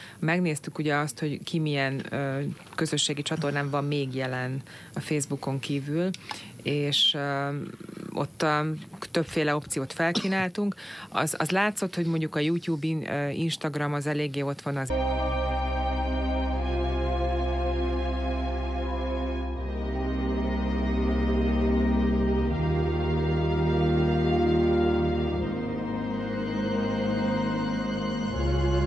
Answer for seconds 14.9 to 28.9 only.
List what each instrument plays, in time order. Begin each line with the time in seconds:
Already playing: sub bass C2, cello section C3, violin section D#4 C5 G5, celesta D6
15.19 celesta D5 D6
16.65 violin section F4 C5 G#5
18.86 celesta C5 B5
19.57 double bass section C2, sub bass C2, cello section C3, french horn section A#3 D#4, viola section G4, violin section A#4 D#5
19.95 celesta G5
22.51 double bass section D#2, sub bass D#2, cello section D#3, french horn section G3 F4, violin section F5
25.43 double bass section G#1, sub bass G#1, cello section G#2, french horn section A#3 C4, viola section D#4, violin section A#4 C5 C6
26.15 violin section F#6
28.35 sub bass C#2, cello section C#2, double bass section C#2, french horn section G#3 F4, viola section F4, violin section G#4 C#5